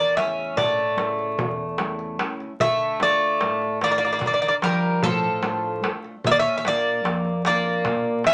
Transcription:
0.00 0.54 E2 medium
0.00 0.17 A#3 medium
0.00 0.15 D5 medium
0.17 0.82 C#3 soft
0.17 0.82 A3 soft
0.17 0.55 C#4 medium
0.17 0.82 E4 soft
0.17 0.55 E5 medium
0.17 darbuka tek medium
0.56 1.35 A2 medium
0.56 2.17 A3 medium
0.56 2.15 D5 medium
0.56 darbuka tek medium
0.56 darbuka dum medium
0.78 darbuka tek soft
0.96 1.62 C#3 soft
0.96 1.62 A3 soft
0.96 1.63 E4 medium
0.96 darbuka tek medium
1.19 darbuka tek soft
1.38 2.17 E2 medium
1.38 darbuka dum medium
1.78 2.44 C#3 soft
1.78 2.18 A3 soft
1.78 2.19 E4 medium
1.78 darbuka tek medium
1.99 darbuka tek soft
2.19 2.52 A3 medium
2.19 2.52 C#4 soft
2.19 2.52 E4 medium
2.19 darbuka tek medium
2.40 darbuka tek soft
2.60 3.38 D3 medium
2.60 2.98 A3 medium
2.60 2.98 E5 medium
2.60 darbuka dum medium
3.00 3.65 A3 medium
3.00 3.78 A3 medium
3.00 3.65 D4 soft
3.00 3.65 F4 medium
3.00 3.78 D5 medium
3.00 darbuka tek medium
3.41 4.20 A2 medium
3.41 darbuka tek medium
3.62 darbuka tek soft
3.81 4.46 A3 soft
3.81 3.89 A#3 medium
3.81 4.46 D4 soft
3.81 4.46 F4 medium
3.81 3.89 D5 medium
3.81 darbuka tek medium
3.91 3.96 A#3 medium
3.91 3.97 D5 medium
3.98 4.04 A#3 medium
3.98 4.03 D5 medium
3.98 darbuka tek soft
4.05 4.11 A#3 soft
4.05 4.10 D5 soft
4.12 4.18 A#3 medium
4.12 4.18 D5 medium
4.19 5.00 D3 medium
4.19 4.25 A#3 soft
4.19 4.25 D5 soft
4.19 darbuka tek medium
4.19 darbuka dum medium
4.26 4.32 A#3 soft
4.26 4.32 D5 medium
4.33 4.39 A#3 soft
4.33 4.39 D5 medium
4.42 4.47 A#3 medium
4.42 4.47 D5 medium
4.48 4.54 A#3 medium
4.48 4.54 D5 medium
4.62 5.27 F3 soft
4.62 5.01 G3 medium
4.62 5.27 D4 soft
4.62 5.27 F4 medium
4.62 5.03 A#4 medium
4.62 darbuka tek medium
5.03 5.81 A2 medium
5.03 5.90 F3 medium
5.03 5.90 A4 medium
5.03 darbuka dum medium
5.42 5.81 A3 medium
5.42 5.82 D4 soft
5.42 5.82 F4 medium
5.42 darbuka tek medium
5.82 6.15 A3 medium
5.82 6.15 D4 soft
5.82 6.15 F4 medium
5.82 darbuka tek medium
6.04 darbuka tek soft
6.24 7.02 A#2 medium
6.24 6.30 A#3 medium
6.24 6.31 E5 loud
6.24 darbuka dum medium
6.31 6.37 A#3 medium
6.31 6.37 D5 medium
6.39 6.56 C#4 medium
6.39 6.56 E5 loud
6.58 6.63 C#4 medium
6.58 6.64 E5 medium
6.65 7.29 A#3 medium
6.65 7.41 A#3 medium
6.65 7.29 D4 soft
6.65 7.29 F4 medium
6.65 7.46 D5 loud
6.65 darbuka tek medium
7.04 7.82 F2 medium
7.04 darbuka tek medium
7.25 darbuka tek soft
7.45 8.09 A#3 soft
7.45 8.22 A#3 medium
7.45 8.10 D4 soft
7.45 8.10 F4 medium
7.45 8.22 D5 medium
7.45 darbuka tek medium
7.64 darbuka tek soft
7.85 8.33 A#2 medium
7.85 darbuka tek medium
7.85 darbuka dum medium
8.24 8.33 D3 soft
8.24 8.33 A#3 medium
8.24 8.33 F4 medium
8.24 8.33 E5 loud
8.24 darbuka tek medium
8.28 8.33 C#4 medium

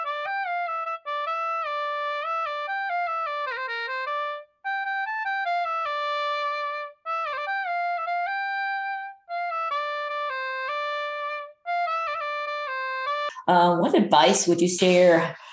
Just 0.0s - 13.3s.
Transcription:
0.05 0.28 D5 medium
0.26 0.48 G5 medium
0.47 0.68 F5 medium
0.67 0.85 E5 medium
0.86 0.95 E5 medium
1.06 1.24 D5 medium
1.27 1.67 E5 loud
1.66 2.26 D5 loud
2.25 2.47 E5 loud
2.46 2.66 D5 medium
2.68 2.91 G5 medium
2.90 3.09 F5 loud
3.07 3.28 E5 medium
3.27 3.46 D5 medium
3.46 3.53 C5 loud
3.52 3.59 A#4 medium
3.57 3.66 C5 medium
3.68 3.86 A#4 medium
3.88 4.05 C5 medium
4.07 4.38 D5 medium
4.65 4.84 G5 loud
4.85 5.04 G5 medium
5.07 5.24 A5 loud
5.25 5.44 G5 loud
5.45 5.66 F5 medium
5.64 5.87 E5 loud
5.85 6.86 D5 loud
7.05 7.27 E5 loud
7.26 7.34 D5 medium
7.33 7.39 C5 medium
7.37 7.46 D5 medium
7.47 7.68 G5 loud
7.67 7.99 F5 medium
7.98 8.06 E5 medium
8.06 8.28 F5 loud
8.27 9.07 G5 loud
9.29 9.52 F5 medium
9.50 9.68 E5 loud
9.71 10.06 D5 medium
10.10 10.31 D5 medium
10.30 10.70 C5 medium
10.68 11.47 D5 loud
11.66 11.85 F5 loud
11.87 12.09 E5 loud
12.08 12.16 D5 medium
12.15 12.22 E5 medium
12.21 12.46 D5 medium
12.47 12.69 D5 medium
12.67 13.06 C5 loud
13.06 13.29 D5 loud

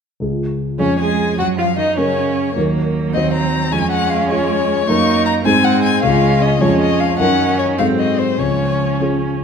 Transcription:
0.20 0.77 C#2 soft
0.20 0.76 G#3 soft
0.20 0.76 F4 soft
0.20 0.76 G#4 soft
0.78 1.37 F2 soft
0.78 0.86 C#3 soft
0.78 1.34 G#3 soft
0.78 0.98 C#4 medium
0.78 1.35 C#4 soft
0.78 1.35 G#4 soft
0.78 0.98 C#5 medium
0.98 1.37 G#3 medium
0.98 1.38 G#4 medium
0.98 1.38 G#5 medium
1.38 1.95 F#2 soft
1.38 1.59 F#3 medium
1.38 1.46 F#4 medium
1.38 1.47 F#5 medium
1.57 1.77 F3 medium
1.57 1.66 F4 medium
1.57 1.78 F5 medium
1.77 1.85 D#3 medium
1.77 1.99 D#4 medium
1.77 1.97 D#5 medium
1.97 2.54 C#3 soft
1.97 2.52 F#3 soft
1.97 2.55 C#4 medium
1.97 2.52 C#4 soft
1.97 2.52 A#4 soft
1.97 2.55 C#5 medium
2.55 3.12 D#2 soft
2.55 3.73 F#3 medium
2.55 3.10 F#3 soft
2.55 3.14 A#3 soft
2.55 3.11 D#4 soft
2.55 3.11 A#4 soft
3.13 3.71 D#2 medium
3.13 3.69 F#3 soft
3.13 3.74 C4 soft
3.13 3.69 F#4 soft
3.13 3.69 C5 soft
3.13 3.32 D#5 medium
3.34 3.74 A#5 medium
3.71 4.28 F2 medium
3.71 4.87 G#3 medium
3.71 4.87 C#4 medium
3.71 3.91 G#5 medium
3.91 4.11 F#5 medium
4.10 4.29 F5 medium
4.30 4.84 G#3 soft
4.30 4.85 F4 soft
4.30 4.89 C#5 medium
4.30 4.85 C#5 soft
4.87 5.44 F#2 medium
4.87 5.47 A#3 medium
4.87 5.42 A#3 soft
4.87 5.41 D#4 medium
4.87 5.42 D#4 soft
4.87 5.42 A#4 soft
4.87 5.25 C#6 medium
5.26 5.33 A#5 medium
5.45 6.02 G#2 medium
5.45 6.02 G#3 medium
5.45 6.04 C4 medium
5.45 5.99 C4 soft
5.45 6.00 D#4 soft
5.45 6.00 G#4 soft
5.45 5.66 G#5 medium
5.64 5.83 F#5 medium
5.83 6.03 G#5 medium
6.03 6.59 C#2 medium
6.03 6.60 G#3 medium
6.03 6.60 C#4 medium
6.03 6.57 C#4 soft
6.03 6.58 F4 soft
6.03 6.58 G#4 soft
6.03 6.43 F5 medium
6.42 6.62 D#5 medium
6.60 7.18 F2 medium
6.60 7.18 G#3 medium
6.60 7.18 C#4 medium
6.60 7.15 C#4 soft
6.60 7.16 F4 soft
6.60 7.16 G#4 soft
6.60 6.80 C#5 medium
6.81 7.02 D#5 medium
7.00 7.19 F5 medium
7.19 7.77 F#2 medium
7.19 7.81 D#3 medium
7.19 7.75 C#4 soft
7.19 7.80 C#4 medium
7.19 7.75 D#4 soft
7.19 7.76 A#4 soft
7.19 7.58 F#5 medium
7.59 7.67 C#5 medium
7.78 8.38 G#2 medium
7.78 8.42 F#3 medium
7.78 8.39 C4 medium
7.78 8.36 C4 soft
7.78 8.36 F#4 soft
7.78 8.36 A4 soft
7.78 7.86 F5 medium
7.99 8.20 D#5 medium
8.18 8.41 C5 medium
8.39 8.99 C#2 soft
8.39 9.42 F3 soft
8.39 9.40 C#4 soft
8.39 9.01 C#5 medium
9.01 9.43 C#4 soft
9.01 9.43 F4 soft
9.01 9.43 G#4 soft

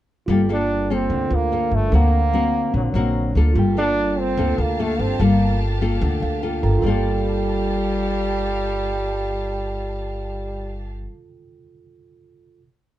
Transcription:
0.26 1.06 G1 medium
0.26 1.08 G3 medium
0.26 0.41 A#3 medium
0.26 1.27 F4 medium
0.26 0.41 F4 medium
0.26 1.29 A4 medium
0.26 0.41 A4 medium
0.32 1.30 G5 medium
0.49 0.87 A#3 medium
0.49 0.95 D4 loud
0.49 0.87 F4 medium
0.49 0.87 A4 medium
0.90 1.48 A#3 medium
0.90 1.36 C4 medium
0.90 1.48 F4 medium
0.90 1.49 A4 medium
1.10 1.29 D2 medium
1.10 1.90 D3 medium
1.30 1.69 D2 medium
1.30 1.92 F4 soft
1.30 1.92 A4 soft
1.30 1.90 A#4 soft
1.30 1.92 C5 soft
1.35 1.76 A#3 loud
1.52 1.78 A#3 medium
1.52 1.78 F4 soft
1.52 1.78 A4 medium
1.71 1.91 G1 medium
1.71 1.97 A3 medium
1.90 2.70 D2 medium
1.90 2.72 D3 medium
1.90 2.19 A#3 medium
1.90 2.19 C4 medium
1.90 3.51 D4 soft
1.90 3.52 A#4 soft
1.90 3.53 C5 soft
1.94 2.76 A#3 loud
1.94 2.19 F#4 medium
1.94 3.54 F#5 medium
2.33 2.91 A#3 medium
2.33 2.92 C4 medium
2.33 2.92 F#4 medium
2.74 2.93 A#1 medium
2.74 3.54 D3 medium
2.74 2.85 F#3 medium
2.84 2.91 F3 medium
2.90 3.36 F#3 medium
2.94 3.32 A#1 medium
2.94 3.32 A#3 medium
2.94 3.33 C4 medium
2.94 3.33 F#4 medium
3.35 3.54 D2 medium
3.35 3.74 A#3 medium
3.35 3.74 F4 medium
3.35 3.74 A4 medium
3.53 4.34 G1 medium
3.53 4.36 G3 medium
3.53 6.58 F4 medium
3.53 6.80 G4 medium
3.53 6.59 A4 medium
3.53 6.80 F5 medium
3.53 6.80 A5 medium
3.59 6.42 G5 medium
3.77 4.35 A#3 medium
3.77 4.21 D4 loud
3.77 4.35 F4 medium
3.77 4.35 A4 medium
4.19 4.62 C4 loud
4.37 4.57 D2 medium
4.37 5.18 D3 medium
4.37 4.64 A#3 medium
4.37 4.64 F4 medium
4.37 4.65 A4 medium
4.58 4.96 D2 medium
4.58 4.82 A#3 medium
4.79 5.02 A3 medium
4.79 5.05 A#3 medium
4.79 5.06 F4 medium
4.79 5.06 A4 medium
4.99 5.18 G1 medium
4.99 5.21 C4 medium
5.19 5.98 G1 medium
5.19 6.00 G3 medium
5.19 5.78 A#3 medium
5.19 5.59 A#3 medium
5.19 5.78 F4 medium
5.19 5.79 A4 medium
5.81 6.39 A#3 medium
5.81 6.40 F4 medium
5.81 6.40 A4 medium
6.01 6.21 D2 medium
6.01 6.82 D3 medium
6.22 6.60 D2 medium
6.22 6.41 F5 medium
6.42 6.82 A#3 soft
6.42 6.82 F4 medium
6.42 6.82 A4 medium
6.42 6.62 G5 soft
6.62 6.82 G1 medium
6.62 6.77 F4 soft
6.62 6.80 A4 soft
6.62 6.84 A#4 soft
6.62 6.85 G5 soft
6.62 6.82 A#5 medium
6.78 11.08 G3 medium
6.78 11.00 F4 medium
6.78 11.03 A4 medium
6.83 11.05 G1 medium
6.83 10.88 G3 medium
6.83 11.10 A#3 medium
6.83 11.12 F4 medium
6.83 10.87 G4 medium
6.83 10.87 F5 medium
6.83 10.87 A5 medium
6.88 11.13 A4 medium
6.88 11.12 G5 medium

